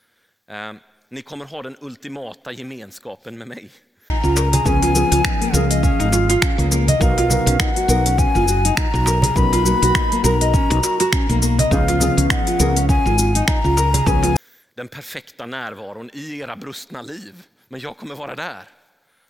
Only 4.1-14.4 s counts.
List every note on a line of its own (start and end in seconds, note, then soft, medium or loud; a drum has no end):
4.10 4.68 A#5 loud
4.23 4.58 C#2 medium
4.23 4.36 F4 medium
4.23 cabasa soft
4.36 4.46 A#4 medium
4.36 darbuka ka medium
4.36 darbuka tek medium
4.36 cabasa medium
4.53 4.65 G#4 medium
4.53 open hi-hat medium
4.53 darbuka dum medium
4.53 cabasa soft
4.65 5.02 C#2 medium
4.65 4.92 F3 medium
4.65 4.92 B3 medium
4.65 4.81 C#4 medium
4.65 4.92 C#4 medium
4.65 4.93 G#4 loud
4.65 5.56 G#5 loud
4.65 kick loud
4.65 cabasa medium
4.82 4.94 F4 loud
4.82 open hi-hat soft
4.82 darbuka tek medium
4.82 cabasa soft
4.94 5.50 F3 loud
4.94 5.51 B3 medium
4.94 5.51 C#4 medium
4.94 5.10 F4 medium
4.94 5.52 G#4 loud
4.94 darbuka ka medium
4.94 cabasa medium
5.11 5.20 C#2 medium
5.11 5.24 F4 loud
5.11 open hi-hat medium
5.11 darbuka tek soft
5.11 cabasa soft
5.24 5.40 D#4 medium
5.24 finger snap loud
5.24 kick loud
5.24 cabasa soft
5.41 5.48 A#3 medium
5.41 open hi-hat soft
5.41 cabasa soft
5.52 5.90 C#2 medium
5.52 6.97 F3 medium
5.52 6.98 C#4 medium
5.52 5.63 A#4 medium
5.52 6.72 F5 loud
5.52 cabasa medium
5.56 6.99 G#4 loud
5.71 5.83 D#5 medium
5.71 open hi-hat medium
5.71 cabasa soft
5.83 5.98 C#4 medium
5.83 kick loud
5.83 cabasa soft
6.00 6.35 G#1 loud
6.00 6.12 D#4 loud
6.00 open hi-hat soft
6.00 cabasa soft
6.12 6.28 F4 medium
6.12 darbuka ka medium
6.12 darbuka tek medium
6.12 cabasa medium
6.29 6.41 F4 loud
6.29 open hi-hat medium
6.29 darbuka tek medium
6.29 cabasa soft
6.42 6.57 C#4 medium
6.42 finger snap loud
6.42 kick loud
6.42 cabasa soft
6.58 6.93 C#2 medium
6.58 6.66 A#3 medium
6.58 open hi-hat soft
6.58 cabasa soft
6.71 6.87 A#3 medium
6.71 darbuka ka medium
6.71 cabasa medium
6.88 7.00 D#5 medium
6.88 open hi-hat medium
6.88 darbuka dum medium
6.88 cabasa soft
7.00 7.38 B1 loud
7.00 7.27 F#3 loud
7.00 7.27 B3 medium
7.00 7.16 D#4 medium
7.00 7.27 D#4 medium
7.00 7.28 A#4 loud
7.00 7.62 F5 medium
7.00 kick loud
7.00 cabasa soft
7.18 7.29 F4 loud
7.18 open hi-hat soft
7.18 darbuka tek medium
7.18 cabasa soft
7.29 7.86 F#3 medium
7.29 7.86 B3 medium
7.29 7.86 D#4 medium
7.29 7.46 F#4 medium
7.29 7.87 A#4 loud
7.29 darbuka ka medium
7.29 darbuka dum medium
7.29 cabasa medium
7.46 7.55 B1 medium
7.46 7.58 C#4 medium
7.46 open hi-hat medium
7.46 darbuka tek soft
7.46 cabasa soft
7.60 7.70 D#4 medium
7.60 8.20 F#5 medium
7.60 finger snap loud
7.60 kick loud
7.60 cabasa soft
7.76 7.89 F#4 medium
7.76 open hi-hat soft
7.76 cabasa soft
7.88 8.25 B1 medium
7.88 7.99 F#3 medium
7.88 7.99 B3 medium
7.88 7.99 D#4 medium
7.88 8.04 A#4 medium
7.88 8.00 A#4 medium
7.88 cabasa medium
8.06 8.17 C#4 medium
8.06 open hi-hat medium
8.06 cabasa soft
8.18 8.34 C#4 medium
8.18 8.78 G#5 loud
8.18 kick loud
8.18 cabasa soft
8.35 8.70 F#1 medium
8.35 8.47 F4 loud
8.35 cabasa soft
8.48 8.63 F#4 medium
8.48 cabasa medium
8.65 8.76 D#4 medium
8.65 open hi-hat medium
8.65 cabasa soft
8.77 8.87 D#4 medium
8.77 9.37 A#5 loud
8.77 finger snap loud
8.77 kick loud
8.77 cabasa soft
8.94 9.29 B1 medium
8.94 9.06 F#4 medium
8.94 cabasa soft
9.06 9.17 A#4 medium
9.06 darbuka ka medium
9.06 darbuka tek medium
9.06 cabasa medium
9.22 9.36 G#4 medium
9.22 open hi-hat medium
9.22 darbuka dum loud
9.22 cabasa soft
9.35 9.73 B1 medium
9.35 9.62 F#3 medium
9.35 9.62 B3 medium
9.35 9.52 C#4 medium
9.35 9.63 D#4 medium
9.35 9.63 A#4 medium
9.35 10.24 B5 loud
9.35 kick loud
9.35 cabasa soft
9.53 9.64 F4 loud
9.53 open hi-hat soft
9.53 darbuka tek medium
9.53 cabasa soft
9.65 10.21 F#3 medium
9.65 10.22 A#3 loud
9.65 10.21 B3 medium
9.65 10.22 D#4 medium
9.65 9.81 F#4 medium
9.65 darbuka ka soft
9.65 cabasa medium
9.82 9.90 B1 medium
9.82 9.94 F#4 loud
9.82 open hi-hat medium
9.82 darbuka tek soft
9.82 cabasa soft
9.95 10.11 D#4 medium
9.95 finger snap medium
9.95 kick loud
9.95 cabasa soft
10.12 10.19 A#3 medium
10.12 open hi-hat soft
10.12 cabasa soft
10.22 10.61 B1 medium
10.22 11.67 F#3 medium
10.22 11.69 D#4 medium
10.22 10.34 A#4 medium
10.22 11.38 A#5 loud
10.22 cabasa medium
10.26 11.69 A#4 loud
10.41 10.53 D#5 medium
10.41 open hi-hat medium
10.41 cabasa soft
10.54 10.69 C#4 medium
10.54 kick loud
10.54 cabasa soft
10.70 10.79 B1 loud
10.70 10.83 D#4 loud
10.70 open hi-hat soft
10.70 cabasa soft
10.83 10.98 F#4 medium
10.83 darbuka ka soft
10.83 darbuka tek medium
10.83 cabasa medium
11.00 11.12 F#4 loud
11.00 open hi-hat medium
11.00 darbuka tek medium
11.00 cabasa soft
11.12 11.28 C#4 medium
11.12 finger snap loud
11.12 kick loud
11.12 cabasa soft
11.29 11.64 B1 medium
11.29 11.37 A#3 medium
11.29 open hi-hat soft
11.29 cabasa soft
11.42 11.57 A#3 medium
11.42 darbuka ka soft
11.42 cabasa medium
11.59 11.71 D#5 medium
11.59 open hi-hat medium
11.59 darbuka ka soft
11.59 darbuka dum medium
11.59 cabasa soft
11.71 12.08 C#2 loud
11.71 11.98 F3 medium
11.71 11.98 B3 medium
11.71 11.98 C#4 medium
11.71 11.87 D#4 medium
11.71 11.99 G#4 loud
11.71 12.27 F5 medium
11.71 kick loud
11.71 cabasa soft
11.88 12.00 F4 loud
11.88 open hi-hat soft
11.88 darbuka tek medium
11.88 cabasa soft
12.00 12.56 F3 medium
12.00 12.57 B3 medium
12.00 12.57 C#4 medium
12.00 12.16 F4 medium
12.00 12.57 G#4 loud
12.00 darbuka ka medium
12.00 darbuka dum medium
12.00 cabasa medium
12.17 12.26 C#2 medium
12.17 12.29 C#4 medium
12.17 open hi-hat medium
12.17 darbuka tek soft
12.17 cabasa soft
12.30 12.40 D#4 medium
12.30 12.85 F#5 loud
12.30 finger snap medium
12.30 kick loud
12.30 cabasa soft
12.47 12.59 F4 medium
12.47 open hi-hat soft
12.47 cabasa soft
12.59 12.96 C#2 medium
12.59 12.69 F3 medium
12.59 12.70 B3 medium
12.59 12.70 C#4 medium
12.59 12.70 G#4 loud
12.59 12.75 A#4 medium
12.59 cabasa medium
12.77 12.88 C#4 medium
12.77 open hi-hat soft
12.77 cabasa soft
12.89 13.05 C#4 medium
12.89 13.44 G#5 loud
12.89 kick loud
12.89 cabasa soft
13.06 13.41 G#1 medium
13.06 13.17 F4 loud
13.06 cabasa soft
13.19 13.34 F4 medium
13.19 cabasa medium
13.35 13.47 D#4 medium
13.35 open hi-hat soft
13.35 cabasa soft
13.47 14.08 A#5 loud
13.47 finger snap medium
13.47 kick loud
13.47 cabasa soft
13.64 13.99 C#2 medium
13.64 13.77 F4 medium
13.64 cabasa soft
13.77 13.87 A#4 medium
13.77 darbuka ka soft
13.77 darbuka tek medium
13.77 cabasa medium
13.94 14.06 G#4 medium
13.94 open hi-hat medium
13.94 darbuka dum medium
13.94 cabasa soft
14.06 14.37 C#2 loud
14.06 14.33 F3 loud
14.06 14.33 B3 medium
14.06 14.22 C#4 medium
14.06 14.34 C#4 medium
14.06 14.34 G#4 loud
14.06 14.37 G#5 loud
14.06 kick loud
14.06 cabasa soft
14.23 14.35 F4 loud
14.23 open hi-hat soft
14.23 darbuka tek medium
14.23 cabasa soft